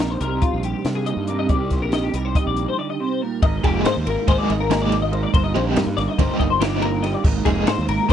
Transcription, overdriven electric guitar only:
3.64 G#3 A#3 D#4 G#4
4.28 G#3 A#3 D#4 G#4
4.70 G#3 A#3 D#4 G#4
5.55 G3 C4 D#4 G4
6.19 G3 C4 D#4 G4
6.61 G3 C4 D#4 G4
7.45 G#3 A#3 D#4 G#4
8.09 G#3 A#3

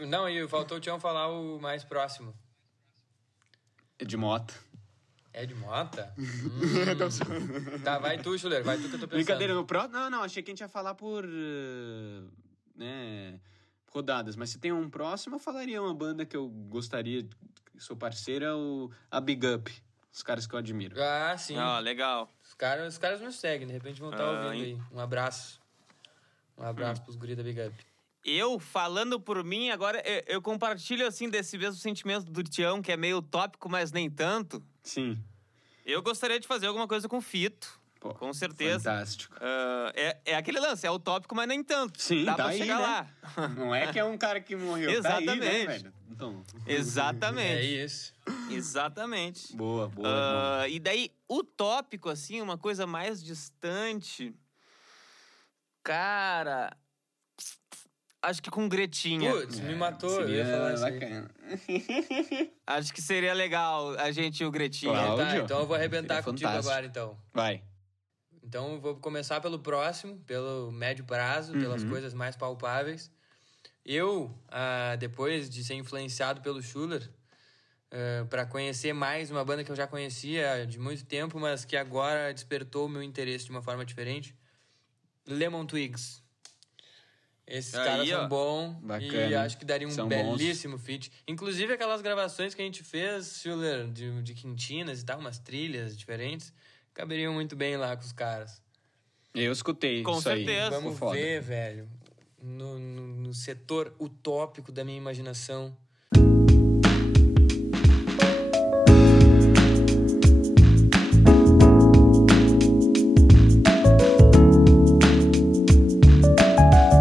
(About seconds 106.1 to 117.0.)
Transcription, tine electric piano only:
106.12 A3 B3 C#4 E4
106.18 G#4
108.19 C#5
108.53 E5
108.73 C#5
108.86 A3 B3 C#4 E4 G#4
111.25 A3 B3 C#4 E4 G#4
111.60 A3 B3 C#4 E4 G#4
113.66 E5
113.85 C#5
114.00 B4
114.19 A4
114.32 F#3 B3 C#4 E4 A4
116.24 D5
116.38 E5
116.58 G#5
116.73 F#5
116.91 D5

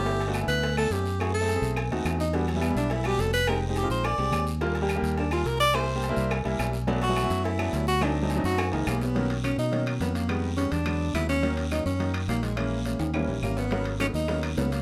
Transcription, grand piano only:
0.05 A3 B3 D4 E4
0.27 A3 B3 D4 F#4
0.41 A3 B3 D4 E4
0.77 A3 B3 D4 E4
1.19 A3 C4 E4 G#4
1.41 A3 C4 E4 G#4
1.55 A3 C4 E4 G#4
1.91 A3 C4 D#4 F#4
2.34 G3 B3 D4 F#4
2.55 G3 B3 D4 E4
2.69 G3 B3 D4 E4
3.05 G3 B3 D4 F#4
3.48 G#3 C4 D#4 G4
3.69 G#3 C4 D#4 G4
3.83 G#3 C4 D#4 F4
4.18 G#3 C4 D4 G4
4.61 G3 A#3 D4 F4
4.82 G3 A#3 D4 G4
4.95 G3 A#3 D4 G4
5.32 G3 A#3 D4 F4
5.73 G3 A#3 D4 E4
5.95 G3 A#3 D4 G4
6.09 G3 A#3 D4 E4
6.44 G3 A#3 D4 E4
6.87 F#3 A3 B3 D4
7.09 F#3 A3 B3 E4
7.23 F#3 A3 B3 E4
7.58 F#3 A3 B3 D4
8.01 F#3 A3 C4 D#4
8.22 F#3 A3 C4 D#4
8.35 F#3 A3 C4 D#4
8.72 E3 G#3 A#3 D#4
9.15 D#3 F#3 A#3 C#4
9.43 D#3 F#3 A#3 C#4
9.71 D#3 F#3 A#3 C#4
10.01 D#3 F#3 A#3 C#4
10.28 D#3 G3 G#3 B3
10.56 D#3 G3 G#3 B3
10.85 D3 F#3 G#3 B3
11.15 D3 F#3 G#3 B3
11.42 D#3 F#3 A#3 C#4
11.71 D#3 F#3 A#3 C#4
11.99 D#3 F#3 A#3 D#4
12.28 D#3 F#3 A#3 D#4
12.56 E3 G#3 A#3 C#4
12.85 E3 G#3 A#3 C#4
13.14 E3 G3 A#3 C#4
13.43 E3 G3 A#3 C#4
13.72 F#3 A#3 B3 C#4
14.00 F#3 A#3 B3 D#4
14.29 F#3 A#3 B3 C#4
14.57 F#3 A#3 B3 C#4

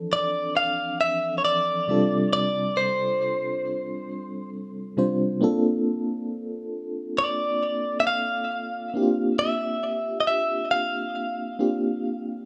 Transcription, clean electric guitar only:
0.13 D5
0.57 F5
1.01 E5
1.38 C#5
1.45 D5
2.33 D5
2.77 C5
7.18 D5
8.00 E5
8.07 F5
9.39 E5
10.20 D#5
10.27 E5
10.71 F5

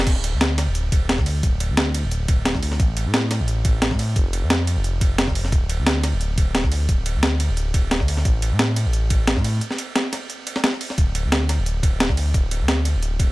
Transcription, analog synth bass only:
0.07 D1
0.33 D2
0.67 D1
0.92 D1
1.18 D2
1.43 D1
1.70 D2
2.04 D1
2.29 D1
2.55 D2
2.80 A1
3.06 A2
3.40 A1
3.65 A1
3.91 A2
4.16 F1
4.42 F2
4.76 F1
5.01 F1
5.27 F1
5.52 D1
5.78 D2
6.13 D1
6.38 D1
6.64 D2
6.89 D1
7.15 D2
7.49 D1
7.74 D1
8.00 D2
8.25 A1
8.51 A2
8.85 A1
9.10 A1
9.37 A2
10.98 D1
11.24 D2
11.58 D1
11.83 D1
12.09 D2
12.34 D1
12.61 D2
12.95 D1
13.20 D1

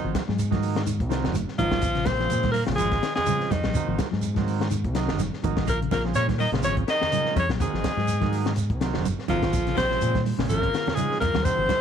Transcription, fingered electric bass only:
0.04 G#1
0.29 G#2
1.00 C2
1.25 F#1
1.59 G#1
1.83 A#1
2.07 A#1
2.32 A#2
2.68 A#1
2.79 G#1
3.52 F2
3.65 A#1
3.75 muted fingered electric bass stroke
3.88 G#1
4.13 G#2
4.85 C2
5.08 F#1
5.44 G#1
5.68 A#1
5.92 A#1
6.15 A#2
6.52 A#1
6.63 G#1
7.36 F2
7.50 A#1
7.60 muted fingered electric bass stroke
7.73 G#1
7.97 G#2
8.70 C2
8.94 F#1
9.29 G#1
9.53 A#1
9.78 A#1
10.02 A#2
10.39 A#1
10.50 G#1
11.22 F2
11.35 D#2
11.58 G#1

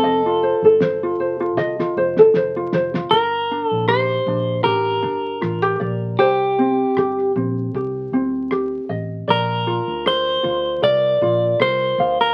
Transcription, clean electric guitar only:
Already playing: A4
3.11 A#4
3.66 A4
3.88 C5
4.64 A#4
6.19 G4
9.30 A#4
10.07 C5
10.84 D5
11.62 C5
12.21 A#4

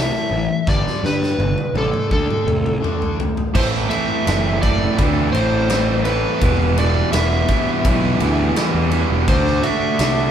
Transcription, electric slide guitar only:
0.00 E5
0.69 D5
1.06 B4
1.78 A4
2.12 A4
3.56 C5
3.90 E5
4.63 D5
5.33 C5
6.05 B4
6.79 D5
7.13 E5
9.29 C5
9.63 E5

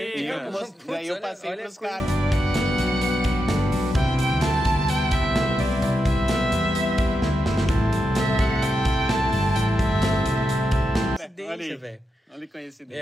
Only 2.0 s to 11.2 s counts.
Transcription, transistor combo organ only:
Already playing: G3 D4 B4
3.95 C4 E4 G4 B4
7.68 C4 E4 G4 A4
10.72 E5
10.96 G5

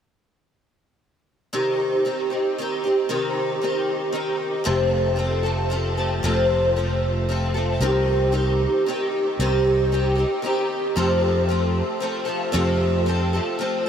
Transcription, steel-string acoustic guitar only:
1.53 C3 D#3 C4 D#4 G4
2.05 D#3 C4 D#4 G4
2.30 C4 D#4 G4
2.58 D#3 C4 D#4 G4
2.84 C4 D#4 G4
3.09 C3 D#3 C4 D#4 G4
3.62 D#3 C4 D#4 G4
4.12 D#3 C4 D#4 G4
4.64 F2 C3 F3 A3 C4 A4
5.16 F3 A3 C4 A4
5.43 F3 A3 C4 A4
5.70 F3 A3 C4 A4
5.97 F3 A3 C4 A4
6.23 F2 C3 F3 A3 C4 A4
6.76 F3 A3 C4 A4
7.29 F3 A3 C4 A4
7.54 A3 C4 A4
7.58 F3
7.81 C3 D#3 C4 D#4 G4
8.32 D#3 C4 D#4 G4
8.86 D#3 C4 D#4 G4
9.40 C3 D#3 C4 D#4 G4
9.92 D#3 C4 D#4 G4
10.15 C4 D#4 G4
10.42 D#3 C4 D#4 G4
10.96 F2 C3 F3 A3 C4 A4
11.49 F3 A3 C4 A4
12.00 F3 A3 C4 A4
12.25 F3 A3 C4 A4
12.52 F2 C3 F3 A3 C4 A4
13.06 F3 A3 C4 A4
13.33 F3 A3 C4 A4
13.59 F3 A3 C4 A4

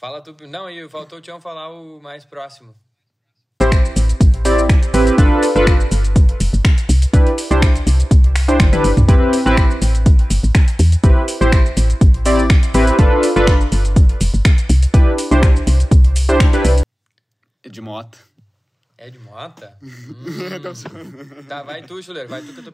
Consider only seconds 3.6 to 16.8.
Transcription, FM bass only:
3.61 A1
3.96 A1
4.21 A1
4.94 A1
5.18 G1
5.56 G1
5.91 G1
6.40 F1
6.53 G1
6.89 C2
7.13 C2
7.51 C2
7.87 C2
8.11 C2
8.60 G1
8.84 G1
8.97 C2
9.09 A1
9.46 A1
9.82 A1
10.30 G1
10.43 A1
10.79 E2
11.04 A1
11.41 A1
11.77 A1
12.01 A1
12.74 A1
12.99 G1
13.36 G1
13.72 G1
14.21 F1
14.34 G1
14.70 C2
14.94 C2
15.31 C2
15.67 C2
15.91 C2
16.65 C2

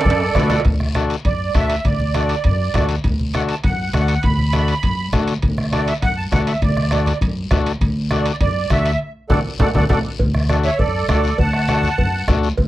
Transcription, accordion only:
Already playing: A4 D5
1.26 D5
1.55 E5
1.86 D5
2.45 D5
3.36 F#5
3.50 A5
3.64 F#5
3.94 F#5
4.22 B5
5.73 D5
5.88 E5
6.02 F#5
6.17 A5
6.32 F#5
6.47 E5
6.62 D5
8.12 D5
8.32 D5
8.42 D5
8.72 E5
9.30 A4 D5 F#5
9.60 A4 D5 F#5
9.75 A4 D5 F#5
9.89 A4 D5 F#5
10.49 A4 D5
10.64 C#5 E5
10.78 A4 D5
11.08 A4 D5
11.38 F#5 A5

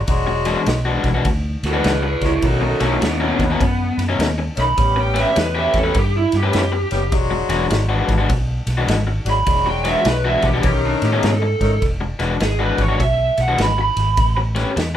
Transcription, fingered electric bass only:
0.08 E1
0.67 B1
1.04 B1
1.25 D2
1.63 D2
1.85 C#2
2.21 C#2
2.42 B1
2.80 B1
3.02 D#2
3.39 D#2
3.60 F#2
3.98 F#2
4.19 D#2
4.57 B1
4.78 A1
5.37 E2
5.74 E2
5.95 G2
6.33 G2
6.54 F#2
6.92 F#1
7.12 E1
7.49 E1
7.71 G#1
8.08 G#1
8.30 B1
8.67 B1
8.87 G#1
9.25 G#1
9.47 E1
10.05 B1
10.43 B1
10.64 B1
11.02 A2
11.24 G#2
11.61 G#2
11.82 E1
12.20 E1
12.41 G#1
12.78 G#1
13.00 B1
13.38 B1
13.58 G#1
13.97 G#1
14.18 A1
14.76 E2

